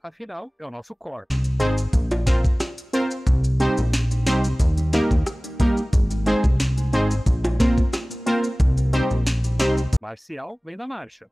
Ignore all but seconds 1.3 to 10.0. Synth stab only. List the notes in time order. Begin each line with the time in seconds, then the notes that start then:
1.60 C4 D#4 G#4 C5
2.26 C4 F4 A#4 C5
2.93 C4 F4 A#4 C5
3.60 C4 D#4 G4 C5
4.26 C4 D#4 G4 C5
4.93 A#3 D#4 G4 A#4
5.60 A#3 D#4 G4 A#4
6.26 C4 D#4 G#4 C5
6.93 C4 D#4 G#4 C5
7.60 C4 F4 A#4 C5
8.26 C4 F4 A#4 C5
8.93 C4 D#4 G4 C5
9.59 C4 D#4 G4 C5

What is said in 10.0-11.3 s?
Marcial vem da marcha.